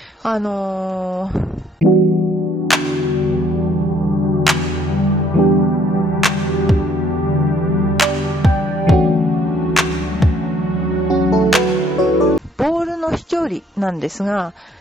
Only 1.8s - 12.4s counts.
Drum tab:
CP |--x---x-|--x---x-|--x---x-|
BD |--------|---o---o|o--o----|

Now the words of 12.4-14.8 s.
ボールの飛距離なんですが、